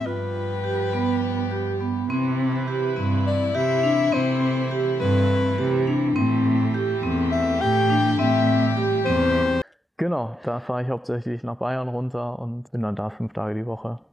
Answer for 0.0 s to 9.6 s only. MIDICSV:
0, 0, Header, 1, 5, 480
1, 0, Start_track
1, 0, Tempo, 580833
1, 47, Time_signature, 7, 3, 24, 8
1, 7949, End_track
2, 0, Start_track
2, 0, Title_t, "Soprano saxophone"
2, 0, Program_c, 0, 64
2, 50, Note_on_c, 0, 71, 68
2, 1491, Note_off_c, 0, 71, 0
2, 2700, Note_on_c, 0, 74, 79
2, 2936, Note_on_c, 0, 76, 97
2, 2949, Note_off_c, 0, 74, 0
2, 3420, Note_on_c, 0, 72, 74
2, 3432, Note_off_c, 0, 76, 0
2, 3895, Note_off_c, 0, 72, 0
2, 4136, Note_on_c, 0, 71, 93
2, 4820, Note_off_c, 0, 71, 0
2, 6049, Note_on_c, 0, 76, 82
2, 6291, Note_on_c, 0, 79, 93
2, 6303, Note_off_c, 0, 76, 0
2, 6765, Note_off_c, 0, 79, 0
2, 6770, Note_on_c, 0, 76, 70
2, 7214, Note_off_c, 0, 76, 0
2, 7480, Note_on_c, 0, 72, 101
2, 7949, Note_off_c, 0, 72, 0
2, 7949, End_track
3, 0, Start_track
3, 0, Title_t, "Vibraphone"
3, 0, Program_c, 1, 11
3, 48, Note_on_c, 1, 65, 68
3, 424, Note_off_c, 1, 65, 0
3, 528, Note_on_c, 1, 67, 58
3, 716, Note_off_c, 1, 67, 0
3, 771, Note_on_c, 1, 59, 61
3, 1147, Note_off_c, 1, 59, 0
3, 1250, Note_on_c, 1, 67, 56
3, 1438, Note_off_c, 1, 67, 0
3, 1492, Note_on_c, 1, 59, 53
3, 1679, Note_off_c, 1, 59, 0
3, 1736, Note_on_c, 1, 60, 81
3, 2110, Note_off_c, 1, 60, 0
3, 2213, Note_on_c, 1, 67, 60
3, 2400, Note_off_c, 1, 67, 0
3, 2450, Note_on_c, 1, 60, 60
3, 2826, Note_off_c, 1, 60, 0
3, 2930, Note_on_c, 1, 67, 64
3, 3118, Note_off_c, 1, 67, 0
3, 3168, Note_on_c, 1, 62, 64
3, 3357, Note_off_c, 1, 62, 0
3, 3408, Note_on_c, 1, 60, 81
3, 3785, Note_off_c, 1, 60, 0
3, 3894, Note_on_c, 1, 67, 67
3, 4081, Note_off_c, 1, 67, 0
3, 4131, Note_on_c, 1, 60, 66
3, 4506, Note_off_c, 1, 60, 0
3, 4613, Note_on_c, 1, 67, 71
3, 4800, Note_off_c, 1, 67, 0
3, 4853, Note_on_c, 1, 62, 64
3, 5039, Note_off_c, 1, 62, 0
3, 5090, Note_on_c, 1, 60, 85
3, 5465, Note_off_c, 1, 60, 0
3, 5573, Note_on_c, 1, 67, 63
3, 5759, Note_off_c, 1, 67, 0
3, 5811, Note_on_c, 1, 60, 68
3, 6185, Note_off_c, 1, 60, 0
3, 6290, Note_on_c, 1, 67, 66
3, 6477, Note_off_c, 1, 67, 0
3, 6528, Note_on_c, 1, 62, 60
3, 6715, Note_off_c, 1, 62, 0
3, 6766, Note_on_c, 1, 60, 80
3, 7141, Note_off_c, 1, 60, 0
3, 7248, Note_on_c, 1, 67, 65
3, 7434, Note_off_c, 1, 67, 0
3, 7487, Note_on_c, 1, 60, 67
3, 7861, Note_off_c, 1, 60, 0
3, 7949, End_track
4, 0, Start_track
4, 0, Title_t, "String section"
4, 0, Program_c, 2, 48
4, 44, Note_on_c, 2, 59, 53
4, 52, Note_on_c, 2, 67, 66
4, 54, Note_on_c, 2, 53, 56
4, 1712, Note_off_c, 2, 59, 0
4, 1716, Note_off_c, 2, 67, 0
4, 1717, Note_off_c, 2, 53, 0
4, 1734, Note_on_c, 2, 52, 71
4, 1736, Note_on_c, 2, 71, 61
4, 1738, Note_on_c, 2, 64, 71
4, 3397, Note_off_c, 2, 71, 0
4, 3406, Note_on_c, 2, 57, 62
4, 5060, Note_off_c, 2, 64, 0
4, 5071, Note_off_c, 2, 57, 0
4, 5096, Note_on_c, 2, 67, 76
4, 5100, Note_on_c, 2, 57, 68
4, 6755, Note_off_c, 2, 57, 0
4, 6770, Note_on_c, 2, 55, 61
4, 7949, Note_off_c, 2, 52, 0
4, 7949, Note_off_c, 2, 55, 0
4, 7949, Note_off_c, 2, 67, 0
4, 7949, End_track
5, 0, Start_track
5, 0, Title_t, "Cello"
5, 0, Program_c, 3, 42
5, 44, Note_on_c, 3, 43, 61
5, 1695, Note_off_c, 3, 43, 0
5, 1731, Note_on_c, 3, 48, 79
5, 2349, Note_off_c, 3, 48, 0
5, 2456, Note_on_c, 3, 43, 79
5, 2866, Note_off_c, 3, 43, 0
5, 2936, Note_on_c, 3, 48, 65
5, 3345, Note_off_c, 3, 48, 0
5, 3415, Note_on_c, 3, 48, 80
5, 4030, Note_off_c, 3, 48, 0
5, 4133, Note_on_c, 3, 43, 87
5, 4543, Note_off_c, 3, 43, 0
5, 4614, Note_on_c, 3, 48, 77
5, 5023, Note_off_c, 3, 48, 0
5, 5093, Note_on_c, 3, 45, 83
5, 5708, Note_off_c, 3, 45, 0
5, 5804, Note_on_c, 3, 40, 77
5, 6217, Note_off_c, 3, 40, 0
5, 6289, Note_on_c, 3, 45, 83
5, 6699, Note_off_c, 3, 45, 0
5, 6763, Note_on_c, 3, 45, 83
5, 7381, Note_off_c, 3, 45, 0
5, 7488, Note_on_c, 3, 40, 83
5, 7898, Note_off_c, 3, 40, 0
5, 7949, End_track
0, 0, End_of_file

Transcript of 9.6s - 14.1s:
Genau, da fahre ich hauptsächlich nach Bayern runter und bin dann da fünf Tage die Woche.